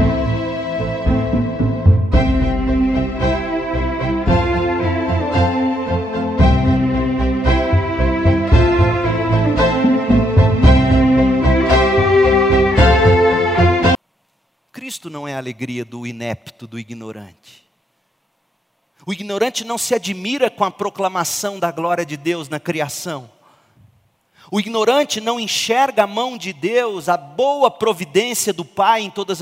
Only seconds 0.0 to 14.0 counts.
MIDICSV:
0, 0, Header, 1, 11, 480
1, 0, Start_track
1, 0, Key_signature, 0, "major"
1, 0, Tempo, 539568
1, 1901, Time_signature, 4, 2, 24, 8
1, 3332, Tempo, 531444
1, 12550, End_track
2, 0, Start_track
2, 0, Title_t, "Violin section"
2, 0, Program_c, 0, 48
2, 0, Note_on_c, 0, 76, 64
2, 1632, Note_off_c, 0, 76, 0
2, 1904, Note_on_c, 0, 79, 53
2, 2125, Note_off_c, 0, 79, 0
2, 2158, Note_on_c, 0, 79, 40
2, 2229, Note_off_c, 0, 79, 0
2, 2383, Note_on_c, 0, 76, 40
2, 2454, Note_off_c, 0, 76, 0
2, 2623, Note_on_c, 0, 79, 45
2, 2694, Note_off_c, 0, 79, 0
2, 2850, Note_on_c, 0, 79, 60
2, 3075, Note_off_c, 0, 79, 0
2, 3348, Note_on_c, 0, 76, 43
2, 3421, Note_off_c, 0, 76, 0
2, 3580, Note_on_c, 0, 79, 47
2, 3653, Note_off_c, 0, 79, 0
2, 3818, Note_on_c, 0, 81, 58
2, 4039, Note_off_c, 0, 81, 0
2, 4067, Note_on_c, 0, 81, 39
2, 4139, Note_off_c, 0, 81, 0
2, 4315, Note_on_c, 0, 77, 46
2, 4387, Note_off_c, 0, 77, 0
2, 4547, Note_on_c, 0, 81, 47
2, 4619, Note_off_c, 0, 81, 0
2, 4781, Note_on_c, 0, 81, 57
2, 5000, Note_off_c, 0, 81, 0
2, 5269, Note_on_c, 0, 77, 45
2, 5341, Note_off_c, 0, 77, 0
2, 5499, Note_on_c, 0, 81, 49
2, 5571, Note_off_c, 0, 81, 0
2, 5739, Note_on_c, 0, 79, 66
2, 5959, Note_off_c, 0, 79, 0
2, 5977, Note_on_c, 0, 79, 43
2, 6049, Note_off_c, 0, 79, 0
2, 6228, Note_on_c, 0, 76, 45
2, 6300, Note_off_c, 0, 76, 0
2, 6443, Note_on_c, 0, 79, 47
2, 6515, Note_off_c, 0, 79, 0
2, 6675, Note_on_c, 0, 79, 65
2, 6904, Note_off_c, 0, 79, 0
2, 7170, Note_on_c, 0, 76, 46
2, 7242, Note_off_c, 0, 76, 0
2, 7408, Note_on_c, 0, 79, 52
2, 7480, Note_off_c, 0, 79, 0
2, 7651, Note_on_c, 0, 81, 68
2, 7870, Note_off_c, 0, 81, 0
2, 7886, Note_on_c, 0, 81, 49
2, 7958, Note_off_c, 0, 81, 0
2, 8128, Note_on_c, 0, 76, 53
2, 8200, Note_off_c, 0, 76, 0
2, 8358, Note_on_c, 0, 81, 49
2, 8431, Note_off_c, 0, 81, 0
2, 8598, Note_on_c, 0, 81, 77
2, 8821, Note_off_c, 0, 81, 0
2, 9073, Note_on_c, 0, 76, 60
2, 9146, Note_off_c, 0, 76, 0
2, 9323, Note_on_c, 0, 81, 60
2, 9396, Note_off_c, 0, 81, 0
2, 9562, Note_on_c, 0, 79, 88
2, 9779, Note_off_c, 0, 79, 0
2, 9790, Note_on_c, 0, 79, 57
2, 9862, Note_off_c, 0, 79, 0
2, 10043, Note_on_c, 0, 76, 57
2, 10115, Note_off_c, 0, 76, 0
2, 10270, Note_on_c, 0, 79, 63
2, 10342, Note_off_c, 0, 79, 0
2, 10519, Note_on_c, 0, 79, 74
2, 10744, Note_off_c, 0, 79, 0
2, 11011, Note_on_c, 0, 76, 74
2, 11083, Note_off_c, 0, 76, 0
2, 11254, Note_on_c, 0, 79, 77
2, 11326, Note_off_c, 0, 79, 0
2, 11495, Note_on_c, 0, 77, 81
2, 11716, Note_off_c, 0, 77, 0
2, 11726, Note_on_c, 0, 77, 63
2, 11798, Note_off_c, 0, 77, 0
2, 11955, Note_on_c, 0, 72, 60
2, 12027, Note_off_c, 0, 72, 0
2, 12218, Note_on_c, 0, 77, 66
2, 12290, Note_off_c, 0, 77, 0
2, 12450, Note_on_c, 0, 77, 78
2, 12550, Note_off_c, 0, 77, 0
2, 12550, End_track
3, 0, Start_track
3, 0, Title_t, "Violin section"
3, 0, Program_c, 1, 48
3, 0, Note_on_c, 1, 64, 55
3, 0, Note_on_c, 1, 72, 58
3, 1686, Note_off_c, 1, 72, 0
3, 1724, Note_off_c, 1, 64, 0
3, 1910, Note_on_c, 1, 76, 58
3, 2128, Note_off_c, 1, 76, 0
3, 2154, Note_on_c, 1, 76, 44
3, 2225, Note_off_c, 1, 76, 0
3, 2377, Note_on_c, 1, 72, 42
3, 2448, Note_off_c, 1, 72, 0
3, 2625, Note_on_c, 1, 76, 43
3, 2696, Note_off_c, 1, 76, 0
3, 2872, Note_on_c, 1, 76, 51
3, 3087, Note_off_c, 1, 76, 0
3, 3337, Note_on_c, 1, 72, 44
3, 3410, Note_off_c, 1, 72, 0
3, 3575, Note_on_c, 1, 76, 43
3, 3647, Note_off_c, 1, 76, 0
3, 3819, Note_on_c, 1, 77, 54
3, 4039, Note_off_c, 1, 77, 0
3, 4055, Note_on_c, 1, 77, 40
3, 4127, Note_off_c, 1, 77, 0
3, 4301, Note_on_c, 1, 72, 44
3, 4374, Note_off_c, 1, 72, 0
3, 4542, Note_on_c, 1, 77, 45
3, 4615, Note_off_c, 1, 77, 0
3, 4770, Note_on_c, 1, 77, 62
3, 4994, Note_off_c, 1, 77, 0
3, 5255, Note_on_c, 1, 72, 49
3, 5327, Note_off_c, 1, 72, 0
3, 5495, Note_on_c, 1, 77, 46
3, 5567, Note_off_c, 1, 77, 0
3, 5733, Note_on_c, 1, 76, 58
3, 5956, Note_off_c, 1, 76, 0
3, 5974, Note_on_c, 1, 76, 47
3, 6046, Note_off_c, 1, 76, 0
3, 6216, Note_on_c, 1, 72, 44
3, 6288, Note_off_c, 1, 72, 0
3, 6450, Note_on_c, 1, 76, 49
3, 6523, Note_off_c, 1, 76, 0
3, 6692, Note_on_c, 1, 76, 57
3, 6913, Note_off_c, 1, 76, 0
3, 7175, Note_on_c, 1, 72, 48
3, 7247, Note_off_c, 1, 72, 0
3, 7401, Note_on_c, 1, 76, 54
3, 7473, Note_off_c, 1, 76, 0
3, 7641, Note_on_c, 1, 76, 65
3, 7865, Note_off_c, 1, 76, 0
3, 7880, Note_on_c, 1, 76, 50
3, 7952, Note_off_c, 1, 76, 0
3, 8109, Note_on_c, 1, 72, 52
3, 8181, Note_off_c, 1, 72, 0
3, 8360, Note_on_c, 1, 76, 55
3, 8432, Note_off_c, 1, 76, 0
3, 8601, Note_on_c, 1, 76, 67
3, 8823, Note_off_c, 1, 76, 0
3, 9084, Note_on_c, 1, 72, 58
3, 9156, Note_off_c, 1, 72, 0
3, 9321, Note_on_c, 1, 76, 59
3, 9393, Note_off_c, 1, 76, 0
3, 9558, Note_on_c, 1, 76, 74
3, 9783, Note_off_c, 1, 76, 0
3, 9802, Note_on_c, 1, 76, 55
3, 9874, Note_off_c, 1, 76, 0
3, 10044, Note_on_c, 1, 72, 50
3, 10116, Note_off_c, 1, 72, 0
3, 10279, Note_on_c, 1, 76, 64
3, 10352, Note_off_c, 1, 76, 0
3, 10527, Note_on_c, 1, 76, 84
3, 10748, Note_off_c, 1, 76, 0
3, 11010, Note_on_c, 1, 72, 68
3, 11083, Note_off_c, 1, 72, 0
3, 11249, Note_on_c, 1, 76, 70
3, 11321, Note_off_c, 1, 76, 0
3, 11491, Note_on_c, 1, 77, 87
3, 11714, Note_off_c, 1, 77, 0
3, 11741, Note_on_c, 1, 77, 67
3, 11813, Note_off_c, 1, 77, 0
3, 11991, Note_on_c, 1, 72, 55
3, 12063, Note_off_c, 1, 72, 0
3, 12233, Note_on_c, 1, 77, 74
3, 12306, Note_off_c, 1, 77, 0
3, 12464, Note_on_c, 1, 77, 87
3, 12550, Note_off_c, 1, 77, 0
3, 12550, End_track
4, 0, Start_track
4, 0, Title_t, "Viola section"
4, 0, Program_c, 2, 48
4, 0, Note_on_c, 2, 57, 51
4, 0, Note_on_c, 2, 60, 50
4, 200, Note_off_c, 2, 57, 0
4, 201, Note_off_c, 2, 60, 0
4, 220, Note_on_c, 2, 57, 37
4, 221, Note_off_c, 2, 57, 0
4, 221, Note_on_c, 2, 57, 37
4, 292, Note_off_c, 2, 57, 0
4, 707, Note_on_c, 2, 57, 37
4, 710, Note_off_c, 2, 57, 0
4, 710, Note_on_c, 2, 57, 37
4, 781, Note_off_c, 2, 57, 0
4, 945, Note_on_c, 2, 57, 50
4, 949, Note_on_c, 2, 60, 51
4, 1167, Note_off_c, 2, 57, 0
4, 1169, Note_off_c, 2, 60, 0
4, 1186, Note_on_c, 2, 57, 35
4, 1189, Note_off_c, 2, 57, 0
4, 1189, Note_on_c, 2, 57, 34
4, 1260, Note_off_c, 2, 57, 0
4, 1413, Note_on_c, 2, 57, 36
4, 1415, Note_on_c, 2, 52, 34
4, 1484, Note_off_c, 2, 57, 0
4, 1486, Note_off_c, 2, 52, 0
4, 1657, Note_on_c, 2, 57, 36
4, 1728, Note_off_c, 2, 57, 0
4, 1896, Note_on_c, 2, 72, 54
4, 2121, Note_off_c, 2, 72, 0
4, 2133, Note_on_c, 2, 72, 42
4, 2205, Note_off_c, 2, 72, 0
4, 2378, Note_on_c, 2, 72, 42
4, 2449, Note_off_c, 2, 72, 0
4, 2615, Note_on_c, 2, 72, 38
4, 2686, Note_off_c, 2, 72, 0
4, 2856, Note_on_c, 2, 72, 59
4, 3078, Note_off_c, 2, 72, 0
4, 3326, Note_on_c, 2, 72, 46
4, 3398, Note_off_c, 2, 72, 0
4, 3559, Note_on_c, 2, 72, 57
4, 3631, Note_off_c, 2, 72, 0
4, 3811, Note_on_c, 2, 72, 54
4, 4024, Note_off_c, 2, 72, 0
4, 4035, Note_on_c, 2, 72, 44
4, 4107, Note_off_c, 2, 72, 0
4, 4274, Note_on_c, 2, 72, 41
4, 4346, Note_off_c, 2, 72, 0
4, 4517, Note_on_c, 2, 72, 39
4, 4590, Note_off_c, 2, 72, 0
4, 4761, Note_on_c, 2, 72, 59
4, 4989, Note_off_c, 2, 72, 0
4, 5246, Note_on_c, 2, 72, 51
4, 5318, Note_off_c, 2, 72, 0
4, 5480, Note_on_c, 2, 72, 45
4, 5552, Note_off_c, 2, 72, 0
4, 5714, Note_on_c, 2, 72, 62
4, 5946, Note_off_c, 2, 72, 0
4, 5961, Note_on_c, 2, 72, 43
4, 6033, Note_off_c, 2, 72, 0
4, 6211, Note_on_c, 2, 72, 47
4, 6284, Note_off_c, 2, 72, 0
4, 6457, Note_on_c, 2, 72, 52
4, 6529, Note_off_c, 2, 72, 0
4, 6680, Note_on_c, 2, 72, 66
4, 6907, Note_off_c, 2, 72, 0
4, 7162, Note_on_c, 2, 72, 53
4, 7234, Note_off_c, 2, 72, 0
4, 7408, Note_on_c, 2, 72, 53
4, 7480, Note_off_c, 2, 72, 0
4, 7646, Note_on_c, 2, 72, 67
4, 7867, Note_off_c, 2, 72, 0
4, 7891, Note_on_c, 2, 72, 51
4, 7963, Note_off_c, 2, 72, 0
4, 8143, Note_on_c, 2, 72, 46
4, 8215, Note_off_c, 2, 72, 0
4, 8366, Note_on_c, 2, 72, 51
4, 8438, Note_off_c, 2, 72, 0
4, 8597, Note_on_c, 2, 72, 80
4, 8821, Note_off_c, 2, 72, 0
4, 9070, Note_on_c, 2, 72, 57
4, 9142, Note_off_c, 2, 72, 0
4, 9320, Note_on_c, 2, 72, 67
4, 9392, Note_off_c, 2, 72, 0
4, 9566, Note_on_c, 2, 72, 72
4, 9787, Note_off_c, 2, 72, 0
4, 9813, Note_on_c, 2, 72, 53
4, 9885, Note_off_c, 2, 72, 0
4, 10045, Note_on_c, 2, 72, 54
4, 10117, Note_off_c, 2, 72, 0
4, 10281, Note_on_c, 2, 72, 58
4, 10353, Note_off_c, 2, 72, 0
4, 10523, Note_on_c, 2, 72, 86
4, 10746, Note_off_c, 2, 72, 0
4, 11003, Note_on_c, 2, 72, 67
4, 11075, Note_off_c, 2, 72, 0
4, 11249, Note_on_c, 2, 72, 71
4, 11322, Note_off_c, 2, 72, 0
4, 11491, Note_on_c, 2, 72, 85
4, 11714, Note_off_c, 2, 72, 0
4, 11734, Note_on_c, 2, 72, 62
4, 11806, Note_off_c, 2, 72, 0
4, 11975, Note_on_c, 2, 72, 56
4, 12048, Note_off_c, 2, 72, 0
4, 12216, Note_on_c, 2, 72, 58
4, 12288, Note_off_c, 2, 72, 0
4, 12450, Note_on_c, 2, 72, 88
4, 12550, Note_off_c, 2, 72, 0
4, 12550, End_track
5, 0, Start_track
5, 0, Title_t, "String section"
5, 0, Program_c, 3, 48
5, 1903, Note_on_c, 3, 60, 60
5, 1903, Note_on_c, 3, 72, 59
5, 1903, Note_on_c, 3, 76, 59
5, 1907, Note_on_c, 3, 67, 60
5, 3778, Note_off_c, 3, 76, 0
5, 3780, Note_off_c, 3, 67, 0
5, 3808, Note_on_c, 3, 69, 58
5, 3818, Note_on_c, 3, 81, 68
5, 5729, Note_off_c, 3, 69, 0
5, 5731, Note_on_c, 3, 76, 66
5, 5734, Note_off_c, 3, 81, 0
5, 5736, Note_on_c, 3, 67, 62
5, 7610, Note_off_c, 3, 60, 0
5, 7610, Note_off_c, 3, 72, 0
5, 7640, Note_on_c, 3, 60, 76
5, 7645, Note_on_c, 3, 72, 75
5, 7647, Note_off_c, 3, 67, 0
5, 7647, Note_on_c, 3, 69, 71
5, 9560, Note_off_c, 3, 69, 0
5, 9568, Note_on_c, 3, 67, 78
5, 11485, Note_off_c, 3, 76, 0
5, 11489, Note_on_c, 3, 65, 93
5, 11490, Note_off_c, 3, 67, 0
5, 11491, Note_on_c, 3, 77, 87
5, 12550, Note_off_c, 3, 60, 0
5, 12550, Note_off_c, 3, 65, 0
5, 12550, Note_off_c, 3, 72, 0
5, 12550, Note_off_c, 3, 77, 0
5, 12550, End_track
6, 0, Start_track
6, 0, Title_t, "Cello section"
6, 0, Program_c, 4, 48
6, 0, Note_on_c, 4, 52, 51
6, 1632, Note_off_c, 4, 52, 0
6, 1902, Note_on_c, 4, 60, 77
6, 2823, Note_off_c, 4, 60, 0
6, 2859, Note_on_c, 4, 64, 68
6, 3807, Note_on_c, 4, 65, 77
6, 3814, Note_off_c, 4, 64, 0
6, 4281, Note_off_c, 4, 65, 0
6, 4296, Note_on_c, 4, 64, 69
6, 4655, Note_off_c, 4, 64, 0
6, 4655, Note_on_c, 4, 62, 65
6, 4771, Note_on_c, 4, 60, 74
6, 4774, Note_off_c, 4, 62, 0
6, 5249, Note_on_c, 4, 57, 64
6, 5250, Note_off_c, 4, 60, 0
6, 5730, Note_off_c, 4, 57, 0
6, 5737, Note_on_c, 4, 60, 85
6, 6673, Note_off_c, 4, 60, 0
6, 6689, Note_on_c, 4, 64, 77
6, 7643, Note_on_c, 4, 65, 89
6, 7645, Note_off_c, 4, 64, 0
6, 8111, Note_off_c, 4, 65, 0
6, 8120, Note_on_c, 4, 64, 80
6, 8479, Note_off_c, 4, 64, 0
6, 8485, Note_on_c, 4, 62, 80
6, 8595, Note_on_c, 4, 60, 87
6, 8602, Note_off_c, 4, 62, 0
6, 9066, Note_off_c, 4, 60, 0
6, 9073, Note_on_c, 4, 57, 81
6, 9550, Note_on_c, 4, 60, 98
6, 9557, Note_off_c, 4, 57, 0
6, 10261, Note_off_c, 4, 60, 0
6, 10275, Note_on_c, 4, 64, 95
6, 10513, Note_off_c, 4, 64, 0
6, 10515, Note_on_c, 4, 67, 113
6, 11476, Note_on_c, 4, 69, 113
6, 11483, Note_off_c, 4, 67, 0
6, 12193, Note_off_c, 4, 69, 0
6, 12213, Note_on_c, 4, 65, 105
6, 12446, Note_on_c, 4, 60, 108
6, 12454, Note_off_c, 4, 65, 0
6, 12550, Note_off_c, 4, 60, 0
6, 12550, End_track
7, 0, Start_track
7, 0, Title_t, "French horn section"
7, 0, Program_c, 5, 60
7, 0, Note_on_c, 5, 57, 52
7, 0, Note_on_c, 5, 60, 65
7, 1619, Note_off_c, 5, 60, 0
7, 1632, Note_off_c, 5, 57, 0
7, 1905, Note_on_c, 5, 60, 64
7, 2824, Note_off_c, 5, 60, 0
7, 2868, Note_on_c, 5, 64, 65
7, 3803, Note_on_c, 5, 65, 66
7, 3818, Note_off_c, 5, 64, 0
7, 4278, Note_off_c, 5, 65, 0
7, 4289, Note_on_c, 5, 64, 58
7, 4644, Note_off_c, 5, 64, 0
7, 4665, Note_on_c, 5, 62, 58
7, 4775, Note_on_c, 5, 60, 61
7, 4777, Note_off_c, 5, 62, 0
7, 5253, Note_off_c, 5, 60, 0
7, 5254, Note_on_c, 5, 57, 62
7, 5714, Note_on_c, 5, 60, 72
7, 5733, Note_off_c, 5, 57, 0
7, 6662, Note_off_c, 5, 60, 0
7, 6678, Note_on_c, 5, 64, 74
7, 7639, Note_off_c, 5, 64, 0
7, 7656, Note_on_c, 5, 65, 82
7, 8118, Note_off_c, 5, 65, 0
7, 8135, Note_on_c, 5, 64, 77
7, 8471, Note_on_c, 5, 62, 70
7, 8487, Note_off_c, 5, 64, 0
7, 8595, Note_off_c, 5, 62, 0
7, 8609, Note_on_c, 5, 60, 79
7, 8921, Note_off_c, 5, 60, 0
7, 9063, Note_on_c, 5, 57, 77
7, 9542, Note_off_c, 5, 57, 0
7, 9561, Note_on_c, 5, 60, 90
7, 10281, Note_off_c, 5, 60, 0
7, 10294, Note_on_c, 5, 64, 83
7, 10525, Note_on_c, 5, 67, 100
7, 10528, Note_off_c, 5, 64, 0
7, 11487, Note_off_c, 5, 67, 0
7, 11491, Note_on_c, 5, 69, 98
7, 12201, Note_off_c, 5, 69, 0
7, 12205, Note_on_c, 5, 65, 83
7, 12450, Note_off_c, 5, 65, 0
7, 12454, Note_on_c, 5, 60, 87
7, 12550, Note_off_c, 5, 60, 0
7, 12550, End_track
8, 0, Start_track
8, 0, Title_t, "Timpani"
8, 0, Program_c, 6, 47
8, 5737, Note_on_c, 6, 48, 75
8, 6418, Note_off_c, 6, 48, 0
8, 9571, Note_on_c, 6, 48, 77
8, 10250, Note_off_c, 6, 48, 0
8, 12550, End_track
9, 0, Start_track
9, 0, Title_t, "Double bass section"
9, 0, Program_c, 7, 48
9, 222, Note_on_c, 7, 33, 41
9, 293, Note_off_c, 7, 33, 0
9, 712, Note_on_c, 7, 33, 41
9, 784, Note_off_c, 7, 33, 0
9, 945, Note_on_c, 7, 33, 48
9, 1016, Note_off_c, 7, 33, 0
9, 1191, Note_on_c, 7, 33, 36
9, 1262, Note_off_c, 7, 33, 0
9, 1429, Note_on_c, 7, 33, 36
9, 1500, Note_off_c, 7, 33, 0
9, 1664, Note_on_c, 7, 33, 36
9, 1735, Note_off_c, 7, 33, 0
9, 1901, Note_on_c, 7, 36, 60
9, 1973, Note_off_c, 7, 36, 0
9, 2143, Note_on_c, 7, 36, 43
9, 2214, Note_off_c, 7, 36, 0
9, 2379, Note_on_c, 7, 36, 41
9, 2450, Note_off_c, 7, 36, 0
9, 2624, Note_on_c, 7, 36, 46
9, 2695, Note_off_c, 7, 36, 0
9, 2858, Note_on_c, 7, 36, 53
9, 2929, Note_off_c, 7, 36, 0
9, 3341, Note_on_c, 7, 36, 44
9, 3413, Note_off_c, 7, 36, 0
9, 3574, Note_on_c, 7, 36, 44
9, 3646, Note_off_c, 7, 36, 0
9, 3809, Note_on_c, 7, 41, 64
9, 3881, Note_off_c, 7, 41, 0
9, 4057, Note_on_c, 7, 41, 45
9, 4129, Note_off_c, 7, 41, 0
9, 4292, Note_on_c, 7, 41, 44
9, 4364, Note_off_c, 7, 41, 0
9, 4538, Note_on_c, 7, 41, 51
9, 4611, Note_off_c, 7, 41, 0
9, 4776, Note_on_c, 7, 41, 56
9, 4849, Note_off_c, 7, 41, 0
9, 5259, Note_on_c, 7, 41, 44
9, 5331, Note_off_c, 7, 41, 0
9, 5493, Note_on_c, 7, 41, 42
9, 5566, Note_off_c, 7, 41, 0
9, 5733, Note_on_c, 7, 36, 64
9, 5805, Note_off_c, 7, 36, 0
9, 5975, Note_on_c, 7, 36, 50
9, 6047, Note_off_c, 7, 36, 0
9, 6213, Note_on_c, 7, 36, 45
9, 6285, Note_off_c, 7, 36, 0
9, 6448, Note_on_c, 7, 36, 52
9, 6521, Note_off_c, 7, 36, 0
9, 6684, Note_on_c, 7, 36, 65
9, 6756, Note_off_c, 7, 36, 0
9, 7164, Note_on_c, 7, 36, 53
9, 7236, Note_off_c, 7, 36, 0
9, 7404, Note_on_c, 7, 36, 49
9, 7476, Note_off_c, 7, 36, 0
9, 7644, Note_on_c, 7, 33, 70
9, 7716, Note_off_c, 7, 33, 0
9, 7884, Note_on_c, 7, 33, 54
9, 7956, Note_off_c, 7, 33, 0
9, 8124, Note_on_c, 7, 33, 54
9, 8196, Note_off_c, 7, 33, 0
9, 8356, Note_on_c, 7, 33, 61
9, 8428, Note_off_c, 7, 33, 0
9, 8597, Note_on_c, 7, 33, 70
9, 8669, Note_off_c, 7, 33, 0
9, 9076, Note_on_c, 7, 33, 59
9, 9149, Note_off_c, 7, 33, 0
9, 9318, Note_on_c, 7, 33, 56
9, 9390, Note_off_c, 7, 33, 0
9, 9556, Note_on_c, 7, 36, 76
9, 9628, Note_off_c, 7, 36, 0
9, 9797, Note_on_c, 7, 36, 61
9, 9869, Note_off_c, 7, 36, 0
9, 10043, Note_on_c, 7, 36, 55
9, 10115, Note_off_c, 7, 36, 0
9, 10281, Note_on_c, 7, 36, 66
9, 10354, Note_off_c, 7, 36, 0
9, 10523, Note_on_c, 7, 36, 82
9, 10595, Note_off_c, 7, 36, 0
9, 11011, Note_on_c, 7, 36, 63
9, 11083, Note_off_c, 7, 36, 0
9, 11248, Note_on_c, 7, 36, 65
9, 11320, Note_off_c, 7, 36, 0
9, 11492, Note_on_c, 7, 41, 88
9, 11564, Note_off_c, 7, 41, 0
9, 11729, Note_on_c, 7, 41, 69
9, 11801, Note_off_c, 7, 41, 0
9, 11970, Note_on_c, 7, 41, 57
9, 12042, Note_off_c, 7, 41, 0
9, 12210, Note_on_c, 7, 41, 70
9, 12282, Note_off_c, 7, 41, 0
9, 12444, Note_on_c, 7, 41, 85
9, 12517, Note_off_c, 7, 41, 0
9, 12550, End_track
10, 0, Start_track
10, 0, Title_t, "Impact"
10, 0, Program_c, 8, 103
10, 1905, Note_on_c, 8, 60, 56
10, 3815, Note_off_c, 8, 60, 0
10, 12550, End_track
11, 0, Start_track
11, 0, Title_t, "Taiko and cinematic ensemble drums"
11, 944, Note_on_c, 9, 41, 65
11, 1033, Note_off_c, 9, 41, 0
11, 1190, Note_on_c, 9, 48, 72
11, 1279, Note_off_c, 9, 48, 0
11, 1425, Note_on_c, 9, 48, 72
11, 1514, Note_off_c, 9, 48, 0
11, 1662, Note_on_c, 9, 43, 74
11, 1750, Note_off_c, 9, 43, 0
11, 1896, Note_on_c, 9, 41, 85
11, 1985, Note_off_c, 9, 41, 0
11, 3807, Note_on_c, 9, 41, 82
11, 3898, Note_off_c, 9, 41, 0
11, 5724, Note_on_c, 9, 41, 88
11, 5815, Note_off_c, 9, 41, 0
11, 5972, Note_on_c, 9, 43, 40
11, 6062, Note_off_c, 9, 43, 0
11, 6926, Note_on_c, 9, 43, 45
11, 7016, Note_off_c, 9, 43, 0
11, 7403, Note_on_c, 9, 43, 45
11, 7493, Note_off_c, 9, 43, 0
11, 7644, Note_on_c, 9, 41, 93
11, 7734, Note_off_c, 9, 41, 0
11, 7885, Note_on_c, 9, 43, 45
11, 7975, Note_off_c, 9, 43, 0
11, 8838, Note_on_c, 9, 48, 84
11, 8928, Note_off_c, 9, 48, 0
11, 9073, Note_on_c, 9, 48, 87
11, 9164, Note_off_c, 9, 48, 0
11, 9311, Note_on_c, 9, 43, 87
11, 9401, Note_off_c, 9, 43, 0
11, 9554, Note_on_c, 9, 41, 90
11, 9644, Note_off_c, 9, 41, 0
11, 9797, Note_on_c, 9, 43, 48
11, 9887, Note_off_c, 9, 43, 0
11, 10764, Note_on_c, 9, 43, 52
11, 10854, Note_off_c, 9, 43, 0
11, 11245, Note_on_c, 9, 43, 50
11, 11335, Note_off_c, 9, 43, 0
11, 11489, Note_on_c, 9, 41, 96
11, 11580, Note_off_c, 9, 41, 0
11, 11732, Note_on_c, 9, 43, 49
11, 11823, Note_off_c, 9, 43, 0
11, 12550, End_track
0, 0, End_of_file